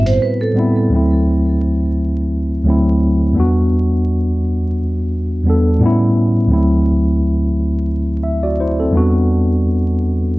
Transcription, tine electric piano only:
Already playing: A2 G3 B3 C4 E4 F#4
0.53 A2 G3 B3
0.57 C4 E4
0.89 D2 F#3 A3
0.94 C4 E4
2.64 D2 F#3 A3
2.68 C4 E4
3.33 E2 G3 B3
3.38 D4 F#4
5.44 E2 G3 B3
5.48 D4 A4
5.79 A2 G3 B3
5.84 C#4 E4
6.47 D2 F#3 A3
6.52 C4 E4
8.23 E5
8.43 F#4 D5
8.60 E4 C5
8.80 C4 A4
8.91 E2 G3 B3
8.96 D4 F#4

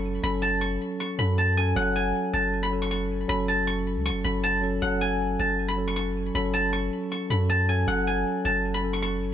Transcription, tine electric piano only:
Already playing: F#3 C#4 A4
0.23 F#3 C#4 A4
1.17 F#3 C#4 A4
1.56 F#3 C#4 A4
1.75 F#3 C#4 A4
2.33 F#3 C#4 A4
2.71 F#3 C#4 A4
3.28 F#3 C#4 A4
4.24 F#3 C#4 A4
4.61 F#3 C#4 A4
4.82 F#3 C#4 A4
5.39 F#3 C#4 A4
5.76 F#3 C#4 A4
6.35 F#3 C#4 A4
7.29 F#3 C#4 A4
7.68 F#3 C#4 A4
7.87 F#3 C#4 A4
8.44 F#3 C#4 A4
8.82 F#3 C#4 A4

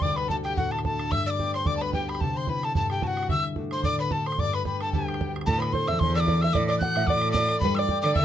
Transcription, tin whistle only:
0.02 D6
0.16 B5
0.30 A5
0.44 G5
0.57 F#5
0.71 A5
0.84 A5
1.11 E6
1.26 E6
1.30 D6
1.54 C6
1.67 D6
1.77 A5
1.81 B5
1.94 G5
2.09 B5
2.21 A5
2.37 C6
2.49 B5
2.64 A5
2.76 A5
2.91 G5
3.03 F#5 A5
3.31 E6
3.73 C6
3.84 D6
4.00 B5
4.12 A5
4.27 C6
4.40 D6
4.54 B5
4.66 B5
4.81 A5
4.93 G5
5.46 A5
5.60 B5
5.73 C6
5.88 E6
5.99 C6
6.15 E6
6.20 D6
6.41 E6
6.53 D6
6.67 D6
6.79 F#6
7.07 D6
7.32 D6
7.60 B5
7.75 D6 E6
8.02 D6
8.15 E6

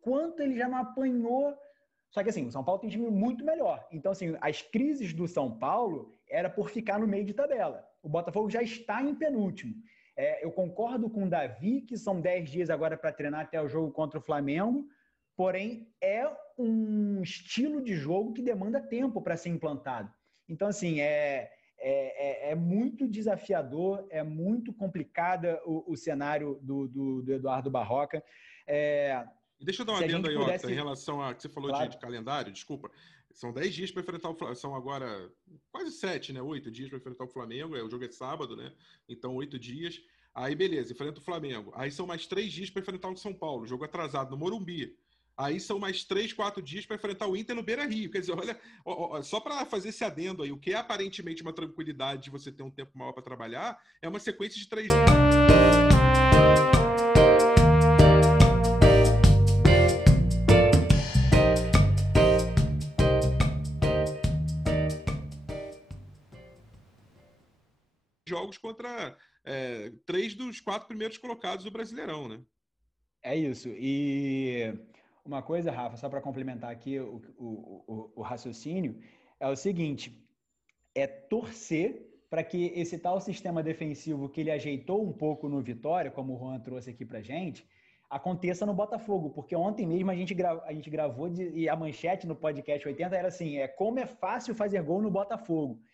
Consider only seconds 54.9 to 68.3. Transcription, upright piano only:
55.49 D#4 G4 A#4 C5
56.32 D#4 G4 A#4 C5
57.15 D#4 G4 A#4 C5
57.98 D#4 G4 A#4 D5
58.81 D#4 G4 A#4 D5
59.65 F4 G4 C5 D5
60.48 F4 A4 A#4 D5
61.32 D#4 G4 A#4 C5
62.15 D#4 G4 A#4 C5
62.98 D#4 G4 A#4 C5
63.82 D#4 G4 A#4 C5
64.65 D#4 G4 A#4 D5
65.48 D#4 G4 A#4 D5
66.32 F4 G4 C5 D5
67.15 F4 G4 C5 D5
67.40 C5 D5

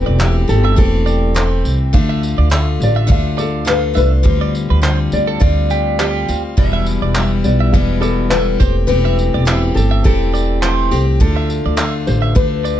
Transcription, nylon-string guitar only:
Already playing: B4
0.04 A4
0.49 A4
0.78 A4
1.94 E5
2.83 D5
3.12 E5
3.39 A4
3.69 B4
3.97 B4
4.26 C5
5.13 D5
5.40 D5
6.59 E5
7.45 D5
7.73 E5
8.01 A4
8.30 B4
8.59 C5
8.87 B4
9.75 A4
10.05 A4
11.21 A4
12.07 C5
12.36 B4

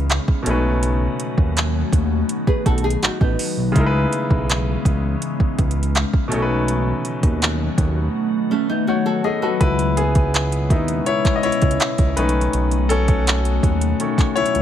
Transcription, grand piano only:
Already playing: C#3 G#3 D#4 E4 B4
0.43 B2 A3
0.47 C#4 D#4 B4
3.72 C#3 G#3
3.76 D#4 E4 A#4
3.86 B4
6.28 B2 A3 C#4
6.34 D#4 A4
6.42 B4
8.88 C#5 F#5
9.25 A4 D#5
9.43 F#4 B4
9.61 E4 B4
9.97 B3 G#4
10.71 B3 D#4 E4
11.06 E4 C#5
11.36 D#5
11.43 E4 C#5
12.17 D#3 A3 C#4 D#4 B4
12.89 C#4 A4
14.00 D#3 A3 C#4
14.36 E4 C#5

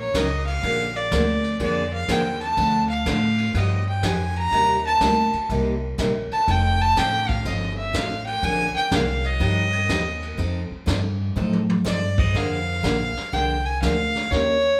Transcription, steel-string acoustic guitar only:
0.14 D#3 F#3 C#4 D#4 A#4
0.63 D3 F3 A#3 D4 G#4
1.12 D3 F3 A#3 D4 G#4
1.60 D3 F3 A#3 D4 G#4
2.09 D3 F3 A#3 D4 G#4
2.57 D3 F3 C4 D4 A4
3.06 D3 F3 C4 D4 A4
3.55 F3 B3 D#4 G4
4.03 F3 B3 D#4 G4
4.53 C3 G3 A#3 D#4 G4
5.02 C3 G3 A#3 D#4 G4
5.50 C3 G3 A#3 D#4 G4
5.98 C3 G3 A#3 D#4 G4
6.48 F3 C4 D#4 A4
6.96 F3 C4 D#4 A4
7.45 F3 C4 D#4 A4
7.93 F3 C4 D#4 A4
8.43 D3 F3 A#3 D4 G#4
8.91 D3 F3 A#3 D4 G#4
9.40 F3 B3 D#4 G4
9.89 F3 B3 D#4 G4
10.38 F3 C4 D#4 A4
10.86 F3 C4 D#4 A4
11.36 F3 C4 D#4 A4
11.84 F3 C4 D#4 A4
12.34 D3 F3 A#3 D4 G#4
12.83 D3 F3 A#3 D4 G#4
13.32 D3 F3 A#3 D4 G#4
13.82 D3 F3 A#3 D4 G#4
14.31 D#3 A#3 C#4 G4 A#4

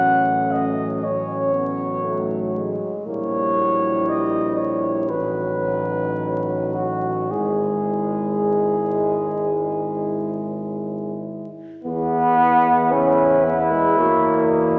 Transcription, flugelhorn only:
Already playing: F#5
0.52 D#5
1.04 C#5
3.07 C#5
4.09 D#5
4.57 C#5
5.10 B4
6.74 F#4
7.31 G#4
11.84 B4
13.98 C#5
14.49 D#5

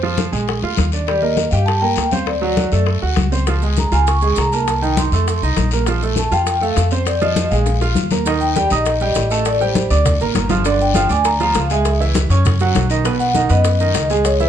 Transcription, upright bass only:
Already playing: F2
0.32 A#1
0.62 D2
0.78 D#2
1.52 G2
1.97 D2
2.72 F#2
3.03 D2
3.17 C#2
3.92 C#2
4.37 C2
5.12 F2
5.42 C2
5.57 A#1
6.31 F2
6.77 F2
7.51 A#1
7.96 D#2
8.71 A#1
9.16 A1
9.91 D2
10.20 G#1
10.35 G1
11.10 D2
11.55 C#2
12.29 F#2
12.75 B1
13.50 F#2
13.94 C#2

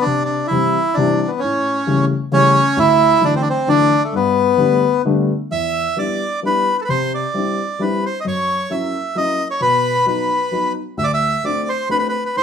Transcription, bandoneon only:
0.01 D4
0.25 D4
0.47 E4
0.94 D4
1.27 B3
1.39 C#4
2.33 C#4
2.79 E4
3.25 D4
3.36 C4
3.42 D4
3.50 C4
3.69 D4
4.04 A3
4.16 B3
5.52 E5
5.99 D5
6.46 B4
6.78 A4 B4
6.84 B4
6.89 C5
7.15 D5
7.82 B4
8.06 C5
8.20 D#5
8.28 C#5
8.71 E5
9.17 D#5
9.51 C#5
9.62 B4
10.08 B4
10.98 E5
11.04 D5
11.14 E5
11.45 D5
11.69 C5
11.91 B4
11.99 B4
12.09 B4
12.25 B4
12.37 C5

